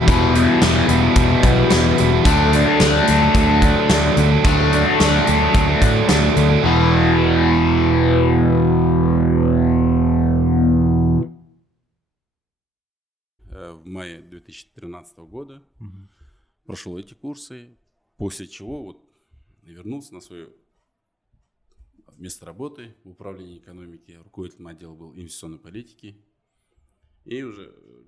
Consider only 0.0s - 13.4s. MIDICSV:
0, 0, Header, 1, 5, 480
1, 0, Start_track
1, 0, Key_signature, 1, "minor"
1, 0, Tempo, 548948
1, 64, Time_signature, 4, 2, 24, 8
1, 11707, End_track
2, 0, Start_track
2, 0, Title_t, "Overdriven electric guitar"
2, 0, Program_c, 0, 29
2, 54, Note_on_c, 0, 52, 81
2, 66, Note_on_c, 0, 55, 95
2, 75, Note_on_c, 0, 59, 88
2, 83, Note_on_c, 0, 64, 98
2, 280, Note_off_c, 0, 52, 0
2, 289, Note_off_c, 0, 55, 0
2, 291, Note_on_c, 0, 52, 77
2, 299, Note_on_c, 0, 55, 65
2, 303, Note_off_c, 0, 59, 0
2, 307, Note_off_c, 0, 64, 0
2, 313, Note_on_c, 0, 59, 70
2, 318, Note_on_c, 0, 64, 74
2, 404, Note_off_c, 0, 64, 0
2, 415, Note_on_c, 0, 64, 63
2, 423, Note_off_c, 0, 59, 0
2, 433, Note_on_c, 0, 59, 62
2, 435, Note_off_c, 0, 55, 0
2, 446, Note_on_c, 0, 55, 51
2, 526, Note_off_c, 0, 52, 0
2, 537, Note_off_c, 0, 55, 0
2, 537, Note_on_c, 0, 52, 89
2, 547, Note_on_c, 0, 55, 96
2, 548, Note_off_c, 0, 59, 0
2, 556, Note_off_c, 0, 64, 0
2, 559, Note_on_c, 0, 59, 110
2, 567, Note_on_c, 0, 64, 103
2, 759, Note_off_c, 0, 52, 0
2, 769, Note_on_c, 0, 52, 74
2, 771, Note_off_c, 0, 55, 0
2, 780, Note_off_c, 0, 59, 0
2, 782, Note_on_c, 0, 55, 70
2, 786, Note_off_c, 0, 64, 0
2, 791, Note_on_c, 0, 59, 80
2, 797, Note_on_c, 0, 64, 81
2, 881, Note_off_c, 0, 64, 0
2, 892, Note_on_c, 0, 64, 67
2, 897, Note_off_c, 0, 59, 0
2, 908, Note_on_c, 0, 59, 63
2, 911, Note_off_c, 0, 55, 0
2, 922, Note_on_c, 0, 55, 55
2, 1005, Note_off_c, 0, 52, 0
2, 1015, Note_off_c, 0, 55, 0
2, 1016, Note_on_c, 0, 52, 71
2, 1026, Note_on_c, 0, 55, 74
2, 1027, Note_off_c, 0, 59, 0
2, 1035, Note_off_c, 0, 64, 0
2, 1037, Note_on_c, 0, 59, 76
2, 1045, Note_on_c, 0, 64, 74
2, 1126, Note_off_c, 0, 64, 0
2, 1136, Note_on_c, 0, 64, 68
2, 1144, Note_off_c, 0, 59, 0
2, 1154, Note_on_c, 0, 59, 67
2, 1160, Note_off_c, 0, 55, 0
2, 1170, Note_on_c, 0, 55, 58
2, 1249, Note_off_c, 0, 52, 0
2, 1257, Note_off_c, 0, 55, 0
2, 1259, Note_on_c, 0, 52, 75
2, 1267, Note_on_c, 0, 55, 80
2, 1269, Note_off_c, 0, 59, 0
2, 1278, Note_off_c, 0, 64, 0
2, 1280, Note_on_c, 0, 59, 79
2, 1288, Note_on_c, 0, 64, 82
2, 1481, Note_off_c, 0, 52, 0
2, 1491, Note_on_c, 0, 52, 79
2, 1496, Note_off_c, 0, 55, 0
2, 1504, Note_off_c, 0, 59, 0
2, 1506, Note_on_c, 0, 55, 84
2, 1513, Note_off_c, 0, 64, 0
2, 1515, Note_on_c, 0, 59, 91
2, 1523, Note_on_c, 0, 64, 92
2, 1718, Note_off_c, 0, 52, 0
2, 1729, Note_on_c, 0, 52, 55
2, 1731, Note_off_c, 0, 55, 0
2, 1738, Note_off_c, 0, 59, 0
2, 1741, Note_on_c, 0, 55, 65
2, 1748, Note_off_c, 0, 64, 0
2, 1749, Note_on_c, 0, 59, 72
2, 1759, Note_on_c, 0, 64, 73
2, 1839, Note_off_c, 0, 64, 0
2, 1849, Note_on_c, 0, 64, 75
2, 1854, Note_off_c, 0, 59, 0
2, 1864, Note_on_c, 0, 59, 62
2, 1867, Note_off_c, 0, 55, 0
2, 1877, Note_on_c, 0, 55, 53
2, 1954, Note_off_c, 0, 52, 0
2, 1955, Note_off_c, 0, 64, 0
2, 1963, Note_off_c, 0, 59, 0
2, 1966, Note_on_c, 0, 50, 98
2, 1969, Note_off_c, 0, 55, 0
2, 1978, Note_on_c, 0, 54, 90
2, 1985, Note_on_c, 0, 57, 87
2, 1994, Note_on_c, 0, 62, 96
2, 2209, Note_off_c, 0, 50, 0
2, 2212, Note_on_c, 0, 50, 65
2, 2217, Note_off_c, 0, 54, 0
2, 2220, Note_on_c, 0, 54, 70
2, 2227, Note_off_c, 0, 57, 0
2, 2231, Note_on_c, 0, 57, 69
2, 2238, Note_off_c, 0, 62, 0
2, 2242, Note_on_c, 0, 62, 78
2, 2322, Note_off_c, 0, 62, 0
2, 2325, Note_on_c, 0, 62, 67
2, 2343, Note_off_c, 0, 57, 0
2, 2346, Note_on_c, 0, 57, 58
2, 2353, Note_off_c, 0, 54, 0
2, 2356, Note_on_c, 0, 54, 57
2, 2450, Note_off_c, 0, 50, 0
2, 2454, Note_on_c, 0, 50, 89
2, 2461, Note_off_c, 0, 54, 0
2, 2465, Note_on_c, 0, 54, 88
2, 2474, Note_off_c, 0, 57, 0
2, 2477, Note_on_c, 0, 57, 103
2, 2483, Note_off_c, 0, 62, 0
2, 2486, Note_on_c, 0, 62, 99
2, 2687, Note_off_c, 0, 50, 0
2, 2691, Note_on_c, 0, 50, 72
2, 2698, Note_off_c, 0, 54, 0
2, 2701, Note_on_c, 0, 54, 63
2, 2706, Note_off_c, 0, 57, 0
2, 2709, Note_on_c, 0, 57, 77
2, 2715, Note_off_c, 0, 62, 0
2, 2719, Note_on_c, 0, 62, 89
2, 2800, Note_off_c, 0, 62, 0
2, 2804, Note_on_c, 0, 62, 64
2, 2811, Note_off_c, 0, 57, 0
2, 2821, Note_on_c, 0, 57, 66
2, 2824, Note_off_c, 0, 54, 0
2, 2834, Note_on_c, 0, 54, 57
2, 2915, Note_off_c, 0, 50, 0
2, 2925, Note_on_c, 0, 50, 73
2, 2930, Note_off_c, 0, 54, 0
2, 2938, Note_off_c, 0, 57, 0
2, 2940, Note_on_c, 0, 54, 74
2, 2948, Note_on_c, 0, 57, 72
2, 2954, Note_off_c, 0, 62, 0
2, 2957, Note_on_c, 0, 62, 70
2, 3043, Note_off_c, 0, 62, 0
2, 3047, Note_on_c, 0, 62, 70
2, 3053, Note_off_c, 0, 57, 0
2, 3063, Note_on_c, 0, 57, 67
2, 3065, Note_off_c, 0, 54, 0
2, 3076, Note_on_c, 0, 54, 56
2, 3152, Note_off_c, 0, 50, 0
2, 3163, Note_off_c, 0, 54, 0
2, 3163, Note_on_c, 0, 50, 74
2, 3172, Note_off_c, 0, 57, 0
2, 3174, Note_on_c, 0, 54, 74
2, 3182, Note_on_c, 0, 57, 77
2, 3185, Note_off_c, 0, 62, 0
2, 3188, Note_on_c, 0, 62, 86
2, 3392, Note_off_c, 0, 50, 0
2, 3402, Note_on_c, 0, 50, 72
2, 3403, Note_off_c, 0, 54, 0
2, 3414, Note_on_c, 0, 54, 89
2, 3416, Note_off_c, 0, 57, 0
2, 3426, Note_on_c, 0, 57, 85
2, 3433, Note_off_c, 0, 62, 0
2, 3437, Note_on_c, 0, 62, 91
2, 3640, Note_off_c, 0, 50, 0
2, 3650, Note_off_c, 0, 54, 0
2, 3651, Note_on_c, 0, 50, 62
2, 3661, Note_off_c, 0, 57, 0
2, 3661, Note_on_c, 0, 54, 59
2, 3672, Note_on_c, 0, 57, 66
2, 3675, Note_off_c, 0, 62, 0
2, 3679, Note_on_c, 0, 62, 70
2, 3754, Note_off_c, 0, 62, 0
2, 3765, Note_on_c, 0, 62, 63
2, 3773, Note_off_c, 0, 57, 0
2, 3784, Note_on_c, 0, 57, 55
2, 3785, Note_off_c, 0, 54, 0
2, 3795, Note_on_c, 0, 54, 50
2, 3872, Note_off_c, 0, 50, 0
2, 3882, Note_on_c, 0, 50, 88
2, 3886, Note_off_c, 0, 54, 0
2, 3896, Note_off_c, 0, 57, 0
2, 3896, Note_on_c, 0, 54, 91
2, 3904, Note_off_c, 0, 62, 0
2, 3907, Note_on_c, 0, 57, 98
2, 3915, Note_on_c, 0, 62, 99
2, 4116, Note_off_c, 0, 50, 0
2, 4126, Note_off_c, 0, 54, 0
2, 4127, Note_on_c, 0, 50, 65
2, 4137, Note_off_c, 0, 57, 0
2, 4137, Note_on_c, 0, 54, 73
2, 4145, Note_off_c, 0, 62, 0
2, 4147, Note_on_c, 0, 57, 69
2, 4156, Note_on_c, 0, 62, 75
2, 4241, Note_off_c, 0, 62, 0
2, 4252, Note_on_c, 0, 62, 62
2, 4255, Note_off_c, 0, 57, 0
2, 4265, Note_on_c, 0, 57, 51
2, 4270, Note_off_c, 0, 54, 0
2, 4280, Note_on_c, 0, 54, 55
2, 4356, Note_off_c, 0, 50, 0
2, 4366, Note_on_c, 0, 50, 78
2, 4369, Note_off_c, 0, 54, 0
2, 4380, Note_off_c, 0, 57, 0
2, 4380, Note_on_c, 0, 54, 90
2, 4386, Note_off_c, 0, 62, 0
2, 4390, Note_on_c, 0, 57, 89
2, 4397, Note_on_c, 0, 62, 92
2, 4587, Note_off_c, 0, 50, 0
2, 4598, Note_on_c, 0, 50, 71
2, 4600, Note_off_c, 0, 54, 0
2, 4607, Note_off_c, 0, 57, 0
2, 4610, Note_on_c, 0, 54, 63
2, 4617, Note_on_c, 0, 57, 68
2, 4619, Note_off_c, 0, 62, 0
2, 4629, Note_on_c, 0, 62, 75
2, 4711, Note_off_c, 0, 62, 0
2, 4721, Note_on_c, 0, 62, 63
2, 4728, Note_off_c, 0, 57, 0
2, 4739, Note_on_c, 0, 57, 68
2, 4742, Note_off_c, 0, 54, 0
2, 4752, Note_on_c, 0, 54, 55
2, 4835, Note_off_c, 0, 50, 0
2, 4845, Note_on_c, 0, 50, 59
2, 4849, Note_off_c, 0, 54, 0
2, 4856, Note_off_c, 0, 57, 0
2, 4860, Note_on_c, 0, 54, 69
2, 4865, Note_off_c, 0, 62, 0
2, 4866, Note_on_c, 0, 57, 74
2, 4875, Note_on_c, 0, 62, 72
2, 4950, Note_off_c, 0, 62, 0
2, 4960, Note_on_c, 0, 62, 67
2, 4966, Note_off_c, 0, 57, 0
2, 4976, Note_on_c, 0, 57, 58
2, 4982, Note_off_c, 0, 54, 0
2, 4993, Note_on_c, 0, 54, 50
2, 5074, Note_off_c, 0, 50, 0
2, 5084, Note_on_c, 0, 50, 67
2, 5085, Note_off_c, 0, 54, 0
2, 5095, Note_off_c, 0, 57, 0
2, 5095, Note_on_c, 0, 54, 73
2, 5103, Note_off_c, 0, 62, 0
2, 5106, Note_on_c, 0, 57, 70
2, 5113, Note_on_c, 0, 62, 78
2, 5314, Note_off_c, 0, 50, 0
2, 5324, Note_off_c, 0, 54, 0
2, 5324, Note_on_c, 0, 50, 69
2, 5335, Note_on_c, 0, 54, 82
2, 5336, Note_off_c, 0, 57, 0
2, 5344, Note_off_c, 0, 62, 0
2, 5346, Note_on_c, 0, 57, 84
2, 5355, Note_on_c, 0, 62, 76
2, 5552, Note_off_c, 0, 50, 0
2, 5562, Note_on_c, 0, 50, 54
2, 5564, Note_off_c, 0, 54, 0
2, 5574, Note_on_c, 0, 54, 55
2, 5576, Note_off_c, 0, 57, 0
2, 5581, Note_off_c, 0, 62, 0
2, 5587, Note_on_c, 0, 57, 55
2, 5591, Note_on_c, 0, 62, 61
2, 5666, Note_off_c, 0, 62, 0
2, 5677, Note_on_c, 0, 62, 64
2, 5683, Note_off_c, 0, 57, 0
2, 5693, Note_off_c, 0, 54, 0
2, 5693, Note_on_c, 0, 57, 49
2, 5704, Note_on_c, 0, 54, 47
2, 5785, Note_off_c, 0, 62, 0
2, 5788, Note_off_c, 0, 50, 0
2, 5792, Note_on_c, 0, 40, 76
2, 5793, Note_off_c, 0, 57, 0
2, 5799, Note_off_c, 0, 54, 0
2, 5814, Note_on_c, 0, 47, 81
2, 5829, Note_on_c, 0, 52, 90
2, 9771, Note_off_c, 0, 40, 0
2, 9793, Note_off_c, 0, 47, 0
2, 9808, Note_off_c, 0, 52, 0
2, 11707, End_track
3, 0, Start_track
3, 0, Title_t, "Overdriven electric guitar"
3, 0, Program_c, 1, 29
3, 67, Note_on_c, 1, 40, 85
3, 77, Note_on_c, 1, 47, 85
3, 1957, Note_off_c, 1, 47, 0
3, 1958, Note_off_c, 1, 40, 0
3, 11707, End_track
4, 0, Start_track
4, 0, Title_t, "Fingered electric bass"
4, 0, Program_c, 2, 33
4, 65, Note_on_c, 2, 28, 86
4, 395, Note_off_c, 2, 28, 0
4, 540, Note_on_c, 2, 28, 77
4, 705, Note_off_c, 2, 28, 0
4, 770, Note_on_c, 2, 28, 78
4, 939, Note_off_c, 2, 28, 0
4, 1012, Note_on_c, 2, 28, 80
4, 1179, Note_off_c, 2, 28, 0
4, 1250, Note_on_c, 2, 35, 81
4, 1418, Note_off_c, 2, 35, 0
4, 1504, Note_on_c, 2, 28, 86
4, 1666, Note_off_c, 2, 28, 0
4, 1745, Note_on_c, 2, 28, 80
4, 1906, Note_off_c, 2, 28, 0
4, 1967, Note_on_c, 2, 38, 88
4, 2300, Note_off_c, 2, 38, 0
4, 2457, Note_on_c, 2, 38, 82
4, 2620, Note_off_c, 2, 38, 0
4, 2697, Note_on_c, 2, 38, 75
4, 2860, Note_off_c, 2, 38, 0
4, 2927, Note_on_c, 2, 38, 87
4, 3259, Note_off_c, 2, 38, 0
4, 3409, Note_on_c, 2, 38, 77
4, 3573, Note_off_c, 2, 38, 0
4, 3643, Note_on_c, 2, 38, 81
4, 3809, Note_off_c, 2, 38, 0
4, 3884, Note_on_c, 2, 38, 84
4, 4217, Note_off_c, 2, 38, 0
4, 4372, Note_on_c, 2, 38, 73
4, 4535, Note_off_c, 2, 38, 0
4, 4616, Note_on_c, 2, 38, 77
4, 4777, Note_off_c, 2, 38, 0
4, 4846, Note_on_c, 2, 38, 77
4, 5011, Note_off_c, 2, 38, 0
4, 5084, Note_on_c, 2, 45, 83
4, 5250, Note_off_c, 2, 45, 0
4, 5329, Note_on_c, 2, 38, 69
4, 5494, Note_off_c, 2, 38, 0
4, 5565, Note_on_c, 2, 38, 78
4, 5731, Note_off_c, 2, 38, 0
4, 5803, Note_on_c, 2, 28, 75
4, 9747, Note_off_c, 2, 28, 0
4, 11707, End_track
5, 0, Start_track
5, 0, Title_t, "Drums"
5, 68, Note_on_c, 9, 36, 96
5, 68, Note_on_c, 9, 42, 74
5, 156, Note_off_c, 9, 36, 0
5, 156, Note_off_c, 9, 42, 0
5, 308, Note_on_c, 9, 42, 49
5, 395, Note_off_c, 9, 42, 0
5, 540, Note_on_c, 9, 38, 89
5, 540, Note_on_c, 9, 42, 72
5, 627, Note_off_c, 9, 38, 0
5, 627, Note_off_c, 9, 42, 0
5, 775, Note_on_c, 9, 42, 58
5, 863, Note_off_c, 9, 42, 0
5, 1011, Note_on_c, 9, 42, 73
5, 1015, Note_on_c, 9, 36, 97
5, 1098, Note_off_c, 9, 42, 0
5, 1103, Note_off_c, 9, 36, 0
5, 1251, Note_on_c, 9, 42, 60
5, 1254, Note_on_c, 9, 36, 77
5, 1338, Note_off_c, 9, 42, 0
5, 1341, Note_off_c, 9, 36, 0
5, 1491, Note_on_c, 9, 38, 92
5, 1491, Note_on_c, 9, 42, 77
5, 1578, Note_off_c, 9, 38, 0
5, 1578, Note_off_c, 9, 42, 0
5, 1731, Note_on_c, 9, 42, 53
5, 1819, Note_off_c, 9, 42, 0
5, 1969, Note_on_c, 9, 42, 82
5, 1970, Note_on_c, 9, 36, 103
5, 2057, Note_off_c, 9, 42, 0
5, 2058, Note_off_c, 9, 36, 0
5, 2212, Note_on_c, 9, 42, 51
5, 2299, Note_off_c, 9, 42, 0
5, 2448, Note_on_c, 9, 38, 88
5, 2448, Note_on_c, 9, 42, 61
5, 2536, Note_off_c, 9, 38, 0
5, 2536, Note_off_c, 9, 42, 0
5, 2688, Note_on_c, 9, 42, 60
5, 2776, Note_off_c, 9, 42, 0
5, 2926, Note_on_c, 9, 42, 68
5, 2927, Note_on_c, 9, 36, 94
5, 3013, Note_off_c, 9, 42, 0
5, 3014, Note_off_c, 9, 36, 0
5, 3164, Note_on_c, 9, 42, 58
5, 3166, Note_on_c, 9, 36, 72
5, 3251, Note_off_c, 9, 42, 0
5, 3254, Note_off_c, 9, 36, 0
5, 3407, Note_on_c, 9, 38, 93
5, 3407, Note_on_c, 9, 42, 75
5, 3494, Note_off_c, 9, 38, 0
5, 3494, Note_off_c, 9, 42, 0
5, 3645, Note_on_c, 9, 42, 55
5, 3732, Note_off_c, 9, 42, 0
5, 3888, Note_on_c, 9, 36, 99
5, 3890, Note_on_c, 9, 42, 68
5, 3976, Note_off_c, 9, 36, 0
5, 3977, Note_off_c, 9, 42, 0
5, 4132, Note_on_c, 9, 42, 45
5, 4219, Note_off_c, 9, 42, 0
5, 4374, Note_on_c, 9, 38, 82
5, 4374, Note_on_c, 9, 42, 62
5, 4461, Note_off_c, 9, 38, 0
5, 4461, Note_off_c, 9, 42, 0
5, 4609, Note_on_c, 9, 42, 50
5, 4696, Note_off_c, 9, 42, 0
5, 4849, Note_on_c, 9, 36, 98
5, 4850, Note_on_c, 9, 42, 75
5, 4937, Note_off_c, 9, 36, 0
5, 4937, Note_off_c, 9, 42, 0
5, 5087, Note_on_c, 9, 36, 72
5, 5088, Note_on_c, 9, 42, 61
5, 5174, Note_off_c, 9, 36, 0
5, 5176, Note_off_c, 9, 42, 0
5, 5323, Note_on_c, 9, 38, 94
5, 5323, Note_on_c, 9, 42, 70
5, 5411, Note_off_c, 9, 38, 0
5, 5411, Note_off_c, 9, 42, 0
5, 5566, Note_on_c, 9, 42, 53
5, 5653, Note_off_c, 9, 42, 0
5, 11707, End_track
0, 0, End_of_file